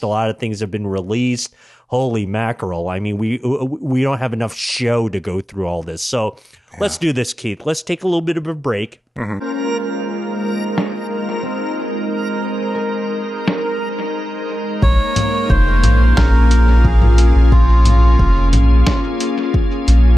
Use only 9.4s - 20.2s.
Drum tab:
HH |----------------|----------------|--x---x---x---x-|--x---x---x---x-|
SD |--------o-------|--------o-------|--------o-------|--------o-------|
CG |----------------|----------------|--O---O------O--|--O---O---------|
BD |----------------|----------------|o---o---o---o---|o---o---o---o---|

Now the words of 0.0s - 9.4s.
Yes. A lot of things have been released. Holy mackerel! I mean, we we don't have enough show to go through all this. So let's do this, Keith. Let's take a little bit of a break.